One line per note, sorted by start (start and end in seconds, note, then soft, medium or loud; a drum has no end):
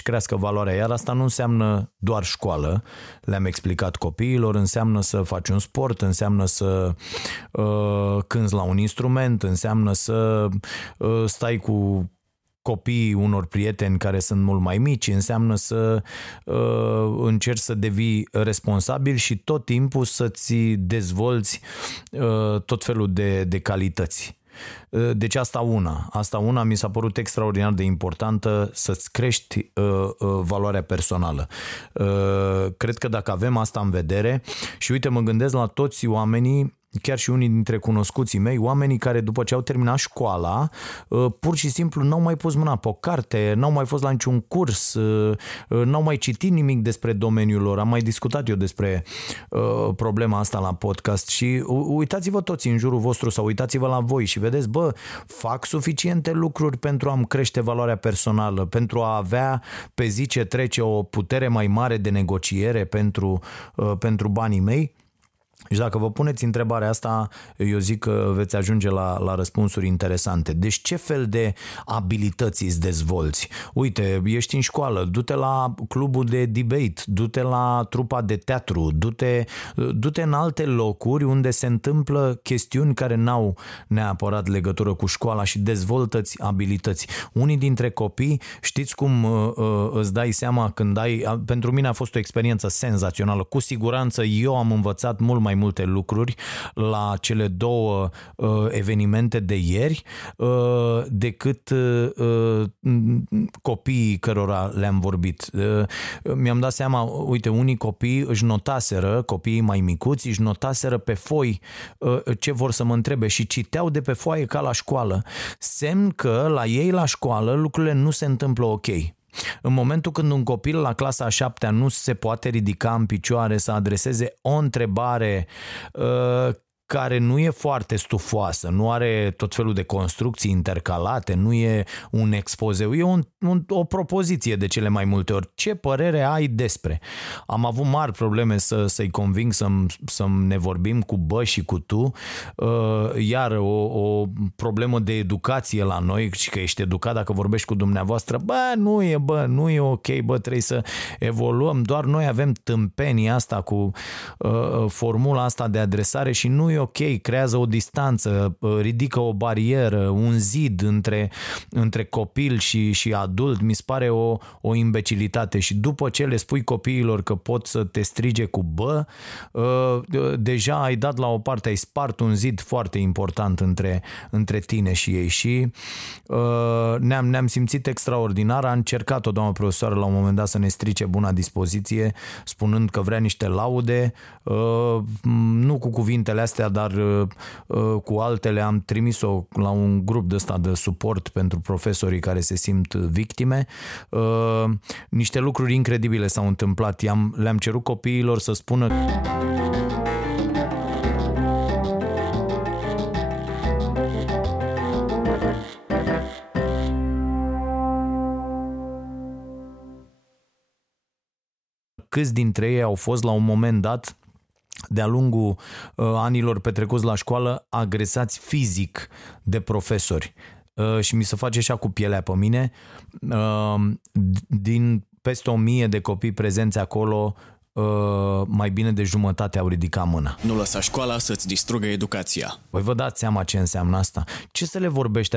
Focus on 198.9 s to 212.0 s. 198.90 199.19 C2 medium
198.90 199.03 C3 medium
198.90 199.07 C3 medium
198.90 199.02 E3 medium
198.90 199.03 C4 medium
198.90 199.07 C4 loud
198.90 199.03 C5 medium
198.90 high conga soft
199.08 199.16 G2 medium
199.08 199.35 E3 medium
199.08 199.16 G3 medium
199.08 199.35 E4 medium
199.08 199.35 G4 medium
199.08 high conga loud
199.08 low timbale medium
199.08 low agogo loud
199.08 short guiro medium
199.08 claves medium
199.24 199.70 F2 loud
199.24 199.55 C3 medium
199.24 199.51 G3 medium
199.24 199.55 C4 loud
199.24 high conga soft
199.24 short guiro medium
199.40 199.54 C3 medium
199.40 199.54 C4 medium
199.40 199.55 C5 medium
199.40 high conga soft
199.40 low agogo medium
199.40 long guiro medium
199.57 199.90 B2 medium
199.57 199.84 F3 medium
199.57 199.90 B3 loud
199.57 199.84 F4 medium
199.57 199.84 G4 medium
199.57 high conga soft
199.57 low agogo loud
199.57 claves medium
199.73 200.49 A#1 loud
199.73 199.90 F3 medium
199.73 high conga medium
199.73 low timbale medium
199.73 short guiro medium
199.89 200.36 A#2 medium
199.89 200.17 F3 medium
199.89 200.36 A#3 loud
199.89 200.17 F4 medium
199.89 200.17 G#4 medium
199.89 high conga medium
199.89 low agogo medium
199.89 short guiro medium
200.06 200.32 E3 loud
200.06 high conga soft
200.06 low agogo loud
200.06 long guiro medium
200.06 claves medium
200.22 200.49 D3 loud
200.22 200.50 D4 loud
200.22 200.50 D5 loud
200.22 high conga soft
200.22 low agogo medium
200.38 high conga loud
200.38 high timbale loud
200.38 short guiro medium
200.49 high timbale medium
200.54 201.00 C2 loud
200.54 200.81 D3 medium
200.54 200.63 D3 medium
200.54 200.82 E3 medium
200.54 200.63 D4 loud
200.54 200.82 E4 medium
200.54 200.82 G4 medium
200.54 low conga medium
200.54 low agogo loud
200.54 short guiro medium
200.54 claves medium
200.60 low timbale medium
200.71 201.17 C3 medium
200.71 201.17 C4 loud
200.71 high conga soft
200.71 high timbale loud
200.71 low agogo medium
200.71 long guiro medium
200.82 low timbale medium
200.87 201.01 E3 medium
200.87 201.01 E4 medium
200.87 201.01 G4 medium
200.87 high conga soft
200.87 low agogo medium
200.93 low timbale loud
201.03 201.79 C2 loud
201.03 201.35 B2 medium
201.03 201.30 E3 medium
201.03 201.20 G3 medium
201.03 201.34 B3 loud
201.03 201.30 E4 medium
201.03 201.30 E5 medium
201.03 high conga medium
201.03 low timbale medium
201.03 low agogo loud
201.03 short guiro medium
201.03 claves medium
201.14 low timbale medium
201.19 high conga medium
201.19 short guiro medium
201.26 low timbale medium
201.35 201.62 C3 medium
201.35 201.67 C3 medium
201.35 201.63 C4 medium
201.35 201.67 C4 loud
201.35 201.63 C5 medium
201.35 high conga soft
201.35 low agogo medium
201.35 long guiro medium
201.52 high conga soft
201.68 202.00 G2 medium
201.68 201.95 E3 medium
201.68 201.99 G3 loud
201.68 201.95 E4 medium
201.68 201.96 G4 medium
201.68 high conga loud
201.68 low timbale medium
201.68 low agogo loud
201.68 short guiro medium
201.68 claves medium
201.84 202.30 F2 loud
201.84 short guiro medium
202.00 202.32 A2 medium
202.00 202.14 C3 medium
202.00 202.32 A3 loud
202.00 202.14 C4 medium
202.00 202.15 C5 medium
202.00 high conga soft
202.00 low agogo medium
202.00 long guiro medium
202.17 202.44 F3 medium
202.17 202.44 F4 medium
202.17 202.44 G4 medium
202.17 high conga soft
202.17 low agogo loud
202.17 claves medium
202.33 203.09 A#1 loud
202.33 202.65 G2 medium
202.33 202.65 G3 medium
202.33 high conga medium
202.33 low timbale medium
202.33 short guiro medium
202.49 202.77 F3 medium
202.49 202.77 F4 medium
202.49 202.77 G#4 medium
202.49 high conga medium
202.49 low agogo medium
202.49 short guiro medium
202.65 202.83 F3 medium
202.65 202.83 F4 medium
202.65 high conga soft
202.65 low agogo loud
202.65 long guiro medium
202.65 claves medium
202.82 203.13 G#2 medium
202.82 203.09 D3 loud
202.82 203.13 G#3 medium
202.82 203.09 D4 medium
202.82 203.09 D5 medium
202.82 high conga soft
202.82 low agogo loud
202.98 high conga loud
202.98 low timbale medium
202.98 short guiro medium
203.14 203.60 C2 loud
203.14 203.41 E3 medium
203.14 203.42 E4 medium
203.14 203.42 G4 medium
203.14 low conga medium
203.14 low agogo loud
203.14 short guiro medium
203.14 claves medium
203.31 high conga soft
203.31 low agogo loud
203.31 long guiro medium
203.47 203.61 E3 medium
203.47 203.61 E4 medium
203.47 203.61 G4 medium
203.47 high conga soft
203.47 low agogo medium
203.63 204.39 C2 medium
203.63 203.94 B2 medium
203.63 203.90 E3 medium
203.63 203.94 B3 medium
203.63 203.90 E4 medium
203.63 203.91 E5 medium
203.63 high conga medium
203.63 low timbale medium
203.63 low agogo loud
203.63 short guiro medium
203.63 claves medium
203.80 high conga medium
203.80 short guiro medium
203.95 204.22 C3 medium
203.95 204.04 C3 medium
203.95 204.22 C4 medium
203.95 204.04 C4 loud
203.95 204.23 C5 loud
203.95 low agogo medium
203.95 long guiro medium
204.13 204.20 A2 medium
204.13 204.21 A3 medium
204.13 high conga soft
204.28 204.44 G2 medium
204.28 204.55 E3 medium
204.28 204.44 G3 loud
204.28 204.55 E4 medium
204.28 204.55 G4 medium
204.28 high conga loud
204.28 low timbale medium
204.28 low agogo loud
204.28 short guiro medium
204.28 claves medium
204.44 204.90 F2 loud
204.44 204.78 C3 medium
204.44 204.78 C4 medium
204.44 high conga soft
204.44 short guiro medium
204.60 204.74 C3 medium
204.60 204.74 C4 medium
204.60 204.74 C5 medium
204.60 high conga soft
204.60 low agogo medium
204.60 long guiro medium
204.76 205.10 B2 medium
204.76 205.03 F3 medium
204.76 205.10 B3 loud
204.76 205.04 F4 medium
204.76 205.04 G4 medium
204.76 high conga soft
204.76 low agogo loud
204.76 claves medium
204.93 205.23 A#1 medium
204.93 high conga medium
204.93 low timbale medium
204.93 short guiro medium
205.09 205.25 A#2 medium
205.09 205.23 F3 medium
205.09 205.25 A#3 loud
205.09 205.23 F4 medium
205.09 205.23 G#4 medium
205.09 high conga medium
205.09 low agogo medium
205.09 short guiro medium
205.25 205.38 A#1 loud
205.25 205.34 F3 loud
205.25 205.34 G#3 loud
205.25 205.36 A#3 loud
205.25 205.34 A#3 loud
205.25 205.36 D4 loud
205.25 205.36 F4 loud
205.25 high conga loud
205.25 high timbale medium
205.25 long guiro loud
205.25 claves medium
205.41 205.54 A#1 loud
205.41 205.49 F3 medium
205.41 205.49 G#3 loud
205.41 205.49 A#3 medium
205.41 205.52 A#3 loud
205.41 205.52 D4 loud
205.41 205.52 F4 loud
205.41 high conga loud
205.41 high timbale loud
205.41 long guiro loud
205.41 claves loud
205.90 206.02 C2 loud
205.90 205.98 C3 medium
205.90 205.99 E3 loud
205.90 205.98 G3 medium
205.90 206.01 C4 loud
205.90 206.01 E4 loud
205.90 206.01 G4 loud
205.90 high conga loud
205.90 high timbale loud
205.90 long guiro loud
205.90 claves loud
206.06 206.19 C2 loud
206.06 206.15 C3 loud
206.06 206.15 E3 loud
206.06 206.15 G3 loud
206.06 206.17 C4 loud
206.06 206.17 E4 loud
206.06 206.17 G4 loud
206.06 high conga medium
206.06 high timbale loud
206.06 long guiro loud
206.06 claves loud
206.55 209.99 C2 loud
206.55 209.98 C3 medium
206.55 209.98 G3 medium
206.55 209.98 C4 medium
206.55 209.92 C4 loud
206.55 209.99 E4 medium
206.55 209.99 G4 medium
206.55 209.99 C5 loud
206.55 low conga loud
206.55 low timbale medium
206.55 long guiro loud
206.55 claves loud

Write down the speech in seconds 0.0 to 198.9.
crească valoarea. Iar asta nu înseamnă doar școală, le-am explicat copiilor, înseamnă să faci un sport, înseamnă să uh, cânți la un instrument, înseamnă să uh, stai cu copiii unor prieteni care sunt mult mai mici, înseamnă să uh, încerci să devii responsabil și tot timpul să-ți dezvolți uh, tot felul de, de calități. Uh, deci asta una. Asta una mi s-a părut extraordinar de importantă să-ți crești uh, uh, valoarea personală. Uh, cred că dacă avem asta în vedere și uite, mă gândesc la toți oamenii chiar și unii dintre cunoscuții mei, oamenii care după ce au terminat școala, uh, pur și simplu n-au mai pus mâna pe o carte, n-au mai fost la niciun curs, uh, uh, n-au mai citit nimic despre domeniul lor. Am mai discutat eu despre problema asta la podcast și uitați-vă toți în jurul vostru sau uitați-vă la voi și vedeți, bă, fac suficiente lucruri pentru a-mi crește valoarea personală, pentru a avea pe zi ce trece o putere mai mare de negociere pentru, pentru banii mei? Și dacă vă puneți întrebarea asta, eu zic că veți ajunge la, la răspunsuri interesante. Deci ce fel de abilități îți dezvolți? Uite, ești în școală, du-te la clubul de debate, du-te la trupa de teatru, du-te, du-te în alte locuri unde se întâmplă chestiuni care n-au neapărat legătură cu școala și dezvoltă-ți abilități. Unii dintre copii, știți cum uh, uh, îți dai seama când ai... Pentru mine a fost o experiență senzațională. Cu siguranță eu am învățat mult mai multe lucruri la cele două uh, evenimente de ieri uh, decât uh, uh copiii cărora le-am vorbit. Uh, mi-am dat seama, uite, unii copii își notaseră, copiii mai micuți, își notaseră pe foi uh, ce vor să mă întrebe și citeau de pe foaie ca la școală. Semn că la ei la școală lucrurile nu se întâmplă ok. În momentul când un copil la clasa a șaptea nu se poate ridica în picioare să adreseze o întrebare uh, care nu e foarte stufoasă, nu are tot felul de construcții intercalate, nu e un expozeu, e un, un, o propoziție de cele mai multe ori. Ce părere ai despre? Am avut mari probleme să, să-i conving să să ne vorbim cu bă și cu tu, uh, iar o, o problemă de educație la noi și că ești educat dacă vorbești cu dumneavoastră, bă, nu e, bă, nu e ok, bă, trebuie să evoluăm, doar noi avem tâmpenia asta cu uh, formula asta de adresare și nu e e ok, creează o distanță, uh, ridică o barieră, un zid între, între copil și, și adult, mi se pare o, o imbecilitate. Și după ce le spui copiilor că pot să te strige cu bă, uh, deja ai dat la o parte, ai spart un zid foarte important între, între tine și ei. Și uh, ne-am, ne-am simțit extraordinar, a încercat o doamnă profesoară la un moment dat să ne strice buna dispoziție, spunând că vrea niște laude, nu cu cuvintele astea astea, dar uh, uh, cu altele am trimis-o la un grup de ăsta de suport pentru profesorii care se simt victime. Uh, niște lucruri incredibile s-au întâmplat. le-am cerut copiilor să spună